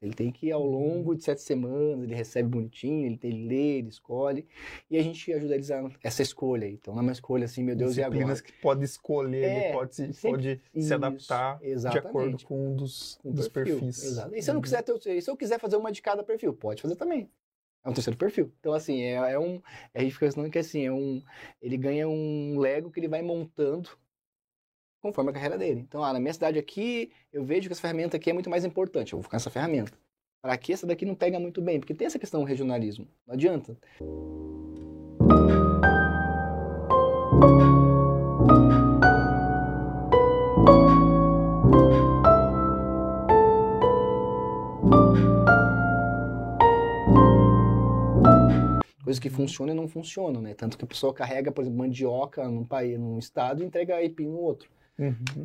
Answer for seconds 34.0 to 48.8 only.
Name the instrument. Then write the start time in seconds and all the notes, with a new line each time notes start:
grand piano
Already playing: D#2 D#3 G3 C4 D#4 A#4 A#5
35.20 D#2 F3
35.25 G3 A#3
35.29 D#4 D#5 D#6
35.83 G5 G6
36.90 C5 C6
37.32 C#2 F3
37.37 G#3 C#4
37.41 D#4 C#5 C#6
38.39 B1 F#3
38.44 B3 C#4
38.48 D#4 D#5 D#6
39.02 F#5 F#6
40.12 B4 B5
40.57 A1 A3
40.61 B3 C#4
40.65 E4 C#5 C#6
41.63 C2 G3
41.67 C4 D4
41.72 E4 C5 C6
42.24 E5 E6
43.29 A4 A5
43.82 B4 B5
44.83 A#1 G3
44.87 C4 D4
44.92 D5 D6
45.47 F5 F6
46.60 A#4 A#5
47.06 A#1 G3
47.11 C4 D4
47.16 C5 C6
48.15 B1 F#3
48.19 A3 B3
48.24 D4 E5 E6